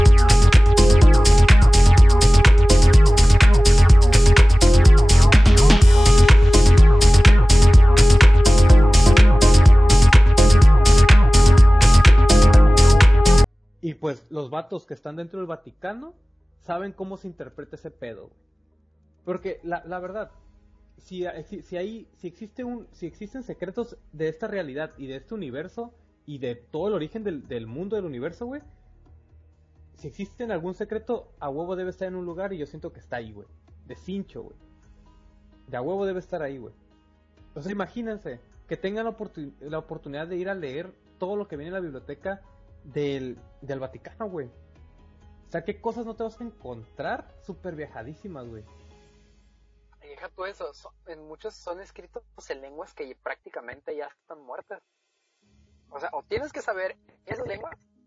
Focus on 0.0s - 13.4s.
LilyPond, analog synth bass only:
\new Staff \with { instrumentName = "Analog synth bass" } { \clef bass \time 4/4 \key f \minor \tempo 4 = 125 r8 f,,8 r8 f,,8 r8 f,,8 r8 f,,8 | r8 f,,8 r8 f,,8 r8 f,,8 r8 f,,8 | r8 f,,8 r8 f,,8 r8 f,,8 r8 f,,8 | r8 f,,8 r8 f,,8 r8 f,,8 r8 f,,8 |
r8 f,,8 r8 f,,8 r8 f,,8 r8 f,,8 | r8 f,,8 r8 f,,8 r8 f,,8 r8 f,,8 | r8 f,,8 r8 f,,8 r8 f,,8 r8 f,,8 | }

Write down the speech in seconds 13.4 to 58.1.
y pues los vatos que están dentro del Vaticano saben cómo se interpreta ese pedo, güey. Porque la, la verdad, si, hay, si existe un, si existen secretos de esta realidad y de este universo y de todo el origen del, del mundo del universo, güey, si existe algún secreto, a huevo debe estar en un lugar y yo siento que está ahí, güey. De cincho, güey. De a huevo debe estar ahí, güey. Sea, imagínense que tengan la, oportunidad de ir a leer todo lo que viene en la biblioteca del, del Vaticano, güey. O sea, ¿qué cosas no te vas a encontrar súper viajadísimas, güey? Deja tú eso, en muchos son escritos en lenguas que prácticamente ya están muertas. O sea, o tienes que saber esa lengua